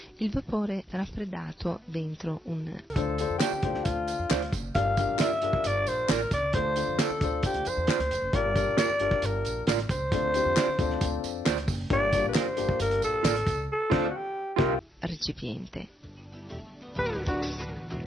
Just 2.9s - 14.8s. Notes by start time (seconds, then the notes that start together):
2.93 D2 D3 D4 A4, kick, closed hi-hat, tambourine
2.97 F4 A4 C5
3.18 D4 F4 A4 C5, closed hi-hat, tambourine
3.29 F2
3.38 F4 G4 C5 D5, snare, clap, closed hi-hat, tambourine
3.52 muted upright bass stroke
3.62 D2 D4 F4 A4 C5, kick, closed hi-hat
3.74 snare
3.85 D2 F4, kick, closed hi-hat, tambourine
4.08 closed hi-hat, tambourine
4.19 F2
4.30 D2 F4 C5 D5, snare, clap, closed hi-hat, tambourine
4.42 closed hi-hat
4.53 F#1, kick, closed hi-hat, tambourine
4.74 G1 G2 D4 F4 G4 A#4 F5, kick, closed hi-hat, tambourine
4.97 D4 F4 G4 A#4, kick, closed hi-hat, tambourine
5.09 A#1
5.18 F4 A#4 D5 E5, snare, clap, closed hi-hat, tambourine
5.32 muted upright bass stroke
5.42 G1 D4 F4 G4 A#4, closed hi-hat
5.53 kick
5.64 G1 D5, closed hi-hat, tambourine
5.87 A#1 C5, closed hi-hat, tambourine
6.08 A1 F4 A#4 D5, snare, clap, closed hi-hat, tambourine
6.31 C#2 D5, kick, closed hi-hat, tambourine
6.53 D2 D3 D4 F4 A4 C5, kick, closed hi-hat
6.76 D4 F4 A4 C5, closed hi-hat, tambourine
6.87 F2
6.98 F4 A4 C5 D5, snare, clap, closed hi-hat, tambourine
7.10 muted upright bass stroke
7.21 D2 D4 F4 A4 C5, kick, closed hi-hat, tambourine
7.43 G4, kick, closed hi-hat, tambourine
7.54 D2, closed hi-hat
7.65 F2 C5, closed hi-hat, tambourine
7.77 E2
7.87 F4 C5 D5, snare, clap, closed hi-hat, tambourine
7.99 D2, snare, closed hi-hat
8.10 F1, closed hi-hat, tambourine
8.22 F#1
8.33 G1 G2 D4 F4 G4 A#4 D5, kick, closed hi-hat
8.55 D4 F4 G4 A#4, kick, closed hi-hat, tambourine
8.67 A#1
8.77 F4 A#4 D5, snare, clap, closed hi-hat, tambourine
8.89 muted upright bass stroke
9.00 G1 D4 F4 G4 A#4, closed hi-hat
9.11 kick, snare
9.22 G1 A#4, closed hi-hat, tambourine
9.45 A#1, closed hi-hat, tambourine
9.67 A1 F4 A#4 D5, snare, clap, closed hi-hat, tambourine
9.78 snare, closed hi-hat
9.89 C#2 C5, kick, closed hi-hat, tambourine
10.12 D2 D3 C4 D4 F4 A4, kick, closed hi-hat, tambourine
10.34 C4 D4 E4 G4, closed hi-hat, tambourine
10.40 F4
10.45 F2
10.56 F4 C5 D5, snare, clap, closed hi-hat, tambourine
10.67 muted upright bass stroke
10.79 D2 C4 D4 F4 A4, kick, closed hi-hat, tambourine
10.90 snare
11.01 D2, kick, closed hi-hat, tambourine
11.24 F2, closed hi-hat, tambourine
11.45 D2 F4 C5 D5, snare, clap, closed hi-hat, tambourine
11.57 snare, closed hi-hat
11.68 F#1, kick, open hi-hat, tambourine
11.90 G1 G2 A#3 D4 F4 G4 D5, kick, closed hi-hat
12.12 A#3 D4 F4 F#4, kick, closed hi-hat, tambourine
12.19 G4
12.24 A#1
12.29 B4
12.34 F4 A#4 C5 D5, snare, clap, closed hi-hat, tambourine
12.46 muted upright bass stroke
12.57 G1 A#3 D4 F4 G4, closed hi-hat, tambourine
12.69 kick
12.80 G1 A#4, closed hi-hat, tambourine
12.91 closed hi-hat
13.02 A#1 A4, closed hi-hat, tambourine
13.23 A1 F4 A#4 D5, snare, clap, closed hi-hat, tambourine
13.36 closed hi-hat
13.47 C#2, kick, closed hi-hat, tambourine
13.72 A4
13.90 D2 C4 D4 F4 A4 C5, kick, snare, crash
14.10 F#4
14.17 G4
14.54 F4 G4 A#4
14.58 C2 C3 C4 F4 G4 A#4 C5, kick, snare